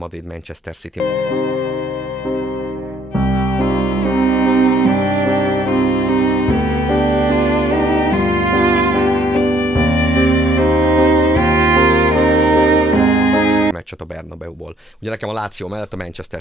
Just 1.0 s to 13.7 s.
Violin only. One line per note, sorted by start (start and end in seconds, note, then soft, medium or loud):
1.00 2.65 C5 medium
3.14 3.62 G4 medium
3.61 4.06 F4 medium
4.04 4.87 D#4 medium
4.86 5.27 G4 medium
5.27 5.69 G4 soft
5.67 6.11 F4 soft
6.09 6.52 D#4 soft
6.50 7.33 G4 soft
7.31 7.72 F4 medium
7.71 8.14 G4 medium
8.13 8.93 F4 medium
8.94 9.37 G4 medium
9.36 10.59 D5 medium
10.58 11.38 C5 medium
11.37 11.78 G4 medium
11.76 12.96 A#4 medium
12.95 13.71 G#4 medium